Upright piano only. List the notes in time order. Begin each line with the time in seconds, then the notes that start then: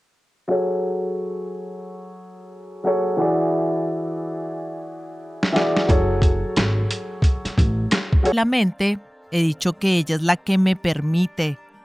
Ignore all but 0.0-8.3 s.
0.48 F#3 F#4 G#4 A4 C#5
2.83 F#3 F#4 G#4 A4 C#5
3.17 E3 E4 F#4 G#4 D5
5.52 E3 E4 F#4 G#4 D5
5.87 F#3 F#4 G#4 A4 C#5
8.23 F#3 F#4 G#4 A4 C#5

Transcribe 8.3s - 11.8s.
la mente, he dicho que ella es la que me permite.